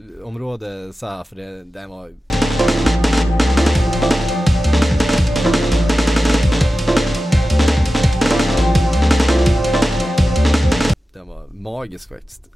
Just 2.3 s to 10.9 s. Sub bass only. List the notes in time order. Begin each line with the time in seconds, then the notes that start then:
2.32 D1
2.86 A1
3.39 C2
3.57 D2
3.75 D1
4.47 D1
4.64 D2
5.00 D1
5.18 D1
5.72 A1
6.61 D1
7.32 D1
7.50 D2
7.86 D1
8.04 D1
8.58 A1
8.94 D2
9.11 C2
9.46 D1
10.18 D1
10.36 D2
10.72 D1
10.90 D1